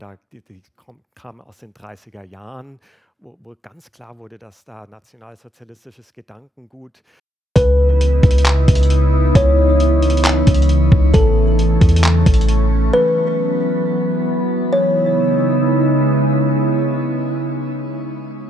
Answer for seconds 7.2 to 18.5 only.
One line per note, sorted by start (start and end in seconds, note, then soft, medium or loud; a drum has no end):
7.56 8.21 C#2 loud
7.56 11.11 C#3 medium
7.56 14.68 E3 medium
7.56 11.11 B3 medium
7.56 11.11 D#4 medium
7.56 11.11 E4 medium
7.56 9.31 B4 loud
7.56 kick loud
7.56 closed hi-hat medium
8.01 closed hi-hat medium
8.23 8.66 C#2 loud
8.23 kick loud
8.23 closed hi-hat soft
8.31 closed hi-hat medium
8.38 closed hi-hat medium
8.45 clap loud
8.45 closed hi-hat medium
8.68 9.33 C#2 loud
8.68 kick medium
8.68 closed hi-hat medium
8.75 closed hi-hat medium
8.83 closed hi-hat soft
8.90 closed hi-hat medium
9.35 10.43 C#2 loud
9.35 11.11 C#5 medium
9.35 kick loud
9.35 closed hi-hat medium
9.80 closed hi-hat medium
10.02 closed hi-hat soft
10.10 closed hi-hat medium
10.17 closed hi-hat medium
10.25 clap loud
10.25 closed hi-hat medium
10.47 10.90 C#2 loud
10.47 kick medium
10.47 closed hi-hat medium
10.54 closed hi-hat medium
10.62 closed hi-hat soft
10.69 closed hi-hat medium
10.92 11.13 C#2 loud
10.92 kick loud
11.14 11.79 A1 loud
11.14 12.92 A3 medium
11.14 12.92 C#4 medium
11.14 12.89 A4 loud
11.14 kick loud
11.14 closed hi-hat medium
11.59 closed hi-hat medium
11.81 12.24 E2 loud
11.81 kick medium
11.81 closed hi-hat soft
11.89 closed hi-hat medium
11.96 closed hi-hat medium
12.04 clap loud
12.04 closed hi-hat medium
12.26 12.91 A1 loud
12.26 kick loud
12.26 closed hi-hat medium
12.34 closed hi-hat medium
12.41 closed hi-hat soft
12.49 closed hi-hat medium
12.93 14.71 F#3 medium
12.93 14.71 B3 medium
12.93 14.69 B4 loud
14.72 17.93 C#3 medium
14.72 17.93 G#3 medium
14.72 17.93 B3 medium
14.72 17.93 D#4 medium
14.72 17.93 E4 medium
14.72 16.03 C#5 medium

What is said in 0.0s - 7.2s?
Da, die, die kamen aus den 30er Jahren wo, wo, ganz klar wurde, dass da nationalsozialistisches Gedankengut